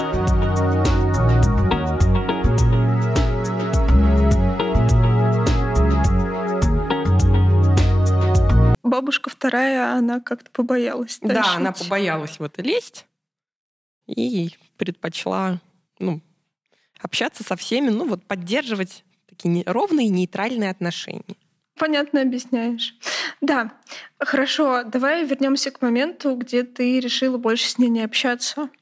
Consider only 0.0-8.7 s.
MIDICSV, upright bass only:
0, 0, Header, 1, 2, 480
1, 0, Start_track
1, 0, Tempo, 576923
1, 1667, Time_signature, 4, 2, 24, 8
1, 7278, End_track
2, 0, Start_track
2, 0, Title_t, "Upright bass"
2, 0, Program_c, 0, 32
2, 108, Note_on_c, 0, 42, 84
2, 924, Note_off_c, 0, 42, 0
2, 949, Note_on_c, 0, 34, 77
2, 1188, Note_on_c, 0, 44, 76
2, 1200, Note_off_c, 0, 34, 0
2, 1294, Note_off_c, 0, 44, 0
2, 1311, Note_on_c, 0, 42, 85
2, 1414, Note_off_c, 0, 42, 0
2, 1429, Note_on_c, 0, 39, 87
2, 1640, Note_off_c, 0, 39, 0
2, 1668, Note_on_c, 0, 42, 93
2, 1774, Note_off_c, 0, 42, 0
2, 2030, Note_on_c, 0, 46, 83
2, 3230, Note_on_c, 0, 37, 99
2, 3243, Note_off_c, 0, 46, 0
2, 3565, Note_off_c, 0, 37, 0
2, 3588, Note_on_c, 0, 42, 95
2, 3694, Note_off_c, 0, 42, 0
2, 3949, Note_on_c, 0, 46, 83
2, 4764, Note_off_c, 0, 46, 0
2, 4787, Note_on_c, 0, 37, 80
2, 4998, Note_off_c, 0, 37, 0
2, 5028, Note_on_c, 0, 42, 82
2, 5134, Note_off_c, 0, 42, 0
2, 5507, Note_on_c, 0, 39, 97
2, 5614, Note_off_c, 0, 39, 0
2, 5867, Note_on_c, 0, 42, 87
2, 7067, Note_on_c, 0, 34, 104
2, 7079, Note_off_c, 0, 42, 0
2, 7278, Note_off_c, 0, 34, 0
2, 7278, End_track
0, 0, End_of_file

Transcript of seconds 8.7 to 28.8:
Бабушка вторая, она как-то побоялась. Да, она побоялась в это лезть и предпочла ну, общаться со всеми, ну вот поддерживать такие ровные нейтральные отношения. Понятно объясняешь. Да, хорошо. Давай вернемся к моменту, где ты решила больше с ней не общаться.